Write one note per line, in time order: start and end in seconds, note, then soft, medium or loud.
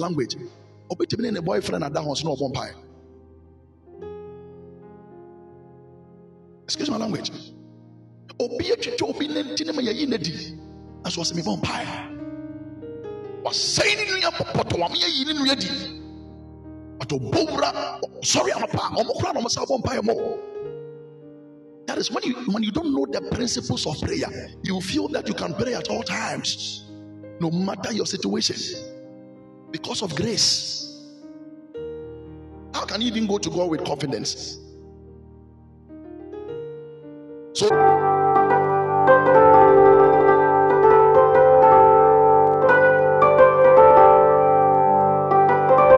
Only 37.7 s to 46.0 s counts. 37.70 38.31 G2 medium
37.70 38.31 D3 medium
37.70 38.96 F4 medium
37.70 37.79 G4 soft
37.70 39.34 A4 medium
37.70 38.50 B4 medium
37.80 37.88 G4 soft
37.88 38.35 G4 soft
38.33 44.81 G2 medium
38.33 44.81 D3 medium
38.33 39.53 G4 medium
38.50 39.13 B4 medium
39.07 39.32 C5 medium
39.26 40.69 B4 medium
39.34 40.82 A4 medium
39.54 39.61 G4 medium
39.61 39.68 G4 soft
39.68 39.76 G4 soft
39.77 39.85 G4 soft
39.85 39.92 G4 soft
39.93 39.99 G4 soft
39.99 40.06 G4 medium
40.06 40.13 G4 soft
40.13 40.20 G4 soft
40.20 40.28 G4 soft
40.28 41.71 G4 medium
40.70 40.90 B4 medium
40.83 41.62 A4 medium
40.90 41.21 B4 medium
41.15 41.41 C5 medium
41.35 42.68 B4 medium
41.62 43.76 A4 medium
41.71 43.96 G4 medium
42.62 42.75 C5 medium
42.69 43.44 B4 medium
43.22 45.68 D5 medium
43.38 43.70 C5 medium
43.64 45.48 B4 medium
43.77 43.90 A4 medium
43.90 45.97 A4 soft
43.97 45.30 G4 medium
44.82 45.97 G2 medium
44.82 45.97 D3 medium
45.31 45.97 G4 medium
45.49 45.75 B4 medium
45.69 45.89 C5 medium
45.78 45.97 D5 medium
45.90 45.97 C5 medium